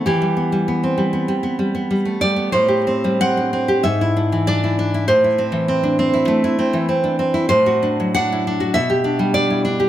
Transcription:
\new Staff \with { instrumentName = "Nylon-string guitar" } { \time 4/4 \key a \dorian \tempo 4 = 98 << { g'2. r8 d''8 | c''4 fis''4 e''4 d''4 | c''2. r4 | \key g \major c''4 fis''4 e''4 d''4 | } \\ { e16 g16 b16 g16 b16 c'16 g16 b16 g16 b16 g16 b16 g16 a16 g16 b16 | a,16 g'16 c'16 g16 c'16 d'16 c'16 g'16 gis,16 e'16 d'16 e16 d'16 e'16 d'16 e'16 | a,16 e'16 c'16 e16 c'16 d'16 c'16 e'16 a16 e'16 c'16 e16 c'16 d'16 c'16 e'16 | a,16 fis'16 d'16 fis16 d'16 e'16 d'16 fis'16 b,16 g'16 d'16 g16 d'16 e'16 d'16 g'16 | } >> }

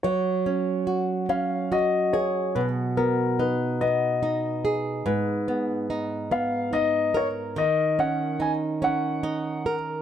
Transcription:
<<
  \new Staff \with { instrumentName = "Grand piano" } { \time 6/8 \key fis \major \tempo 4. = 48 cis''4. eis''8 dis''8 cis''8 | b'8 ais'8 b'8 dis''4 r8 | b'4. eis''8 dis''8 cis''8 | dis''8 fis''8 gis''8 fis''4 r8 | }
  \new Staff \with { instrumentName = "Nylon-string guitar" } { \time 6/8 \key fis \major fis8 cis'8 fis'8 cis'8 fis'8 gis'8 | b,8 b8 dis'8 b8 dis'8 gis'8 | gis,8 b8 dis'8 b8 dis'8 ais'8 | dis8 cis'8 dis'8 cis'8 dis'8 ais'8 | }
>>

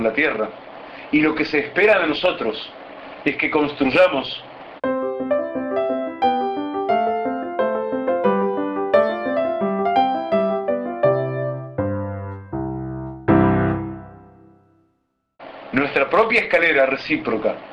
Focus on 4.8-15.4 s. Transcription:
\new Staff \with { instrumentName = "Grand piano" } { \time 3/4 \key c \major \tempo 4 = 86 << { \tuplet 3/2 { c''4 d''8~ d''8 e''4 } g''4 | f''4 c''8. c''16 b'4 | \tuplet 3/2 { d''4 e''8~ e''8 f''16 g''8. } e''8 d''8 | d''4 c''4 r4 |
<c, g, e g c' e'>8 r2 r8 | } \\ { c'16 g'16 c'16 e'16 c'16 g'16 c'16 e'16 b16 g'16 d'16 g'16 | a16 a'16 c'16 f'16 a16 a'16 c'16 f'16 g16 g'16 d'16 g'16 | a16 f'16 c'16 f'16 g16 g'16 c'16 e'16 g16 g'16 b16 f'16 | <c e' g'>4 g,4 c,4 |
r2. | } >> }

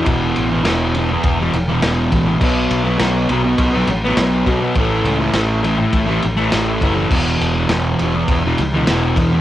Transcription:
<<
  \new Staff \with { instrumentName = "Distorted electric guitar" } { \clef bass \time 4/4 \key b \mixolydian \tempo 4 = 102 <e, b, e>8. <b, e>16 <e, b, e>8 <e, b, e>8. <b, e>8 <b, e>16 <e, b, e>8 <e, b, e>16 <b, e>16 | <b, fis b>8. <fis b>16 <b, fis b>8 <b, fis b>8. <fis b>8 <fis b>16 <b, fis b>8 <b, fis b>16 <fis b>16 | <a, e a>8. <e a>16 <a, e a>8 <a, e a>8. <e a>8 <e a>16 <a, e a>8 <a, e a>16 <e a>16 | <e, b, e>8. <b, e>16 <e, b, e>8 <e, b, e>8. <b, e>8 <b, e>16 <e, b, e>8 <e, b, e>16 <b, e>16 | }
  \new Staff \with { instrumentName = "Fingered electric bass" } { \clef bass \time 4/4 \key b \mixolydian e,,8 a,,8 e,,4 e,,8 e,,8 e,,8 a,,8 | b,,8 b,,8 b,,8 b,,8 b,,8 a,,8 b,,8 b,8 | a,,8 cis,8 a,,4 a,,8 a,,8 a,,8 fis,,8 | e,,8 e,,8 e,,8 e,,8 e,,8 cis,8 e,,8 e,8 | }
  \new DrumStaff \with { instrumentName = "Drums" } \drummode { \time 4/4 <bd cymr>8 cymr8 <cymr sn>8 cymr8 <bd cymr>8 cymr8 <cymr sn>8 <bd cymr>8 | <cymc bd>8 cymr8 <cymr sn>8 cymr8 <bd cymr>8 cymr8 <cymr sn>8 <bd cymr>8 | <bd cymr>8 cymr8 <cymr sn>8 cymr8 <bd cymr>8 cymr8 <cymr sn>8 <bd cymr>8 | <cymc bd>8 cymr8 <cymr sn>8 cymr8 <bd cymr>8 cymr8 <cymr sn>8 <bd cymr>8 | }
>>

